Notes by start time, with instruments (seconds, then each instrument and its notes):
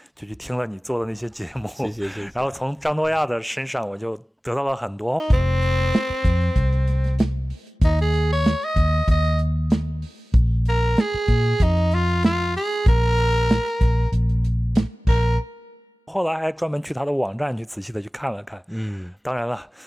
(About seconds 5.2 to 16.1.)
5.20 tenor saxophone D#4
5.30 fingered electric bass F1, tenor saxophone C4, kick, closed hi-hat
5.62 closed hi-hat
5.80 snare
5.93 snare, closed hi-hat
6.10 muted fingered electric bass stroke, closed hi-hat
6.24 fingered electric bass F2, kick, closed hi-hat
6.41 closed hi-hat
6.56 fingered electric bass C2, kick, closed hi-hat
6.73 closed hi-hat
6.87 snare, closed hi-hat
7.04 snare, closed hi-hat
7.19 snare, closed hi-hat
7.50 open hi-hat
7.67 closed hi-hat
7.82 fingered electric bass D#2, tenor saxophone D#4, kick, closed hi-hat
7.98 tenor saxophone G#4, closed hi-hat
8.13 closed hi-hat
8.33 tenor saxophone C#5
8.45 snare, closed hi-hat
8.62 tenor saxophone D#5, closed hi-hat
8.76 fingered electric bass D#2, kick, closed hi-hat
9.08 fingered electric bass D#2, tenor saxophone D#5, kick, closed hi-hat
9.25 closed hi-hat
9.39 closed hi-hat
9.70 snare, closed hi-hat
10.02 open hi-hat
10.34 fingered electric bass A#1, kick, closed hi-hat
10.65 tenor saxophone A#4, closed hi-hat
10.97 tenor saxophone G#4, snare, closed hi-hat
11.14 muted fingered electric bass stroke, closed hi-hat
11.28 fingered electric bass A#2, kick, closed hi-hat
11.45 closed hi-hat
11.60 fingered electric bass F2, tenor saxophone D#4, kick, closed hi-hat
11.77 closed hi-hat
11.91 tenor saxophone F4, closed hi-hat
12.09 closed hi-hat
12.23 tenor saxophone F4, snare, closed hi-hat
12.54 tenor saxophone G#4, open hi-hat
12.71 closed hi-hat
12.86 fingered electric bass A#1, tenor saxophone A#4, kick, closed hi-hat
13.03 closed hi-hat
13.18 closed hi-hat
13.49 snare, closed hi-hat
13.66 closed hi-hat
13.81 fingered electric bass A#1, kick, closed hi-hat
14.12 fingered electric bass A#1, closed hi-hat
14.29 closed hi-hat
14.44 closed hi-hat
14.75 snare, closed hi-hat
15.07 fingered electric bass A#1, tenor saxophone A#4, kick, crash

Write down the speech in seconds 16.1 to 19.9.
后来还专门去他的网站去仔细的去看了看。嗯，当然了，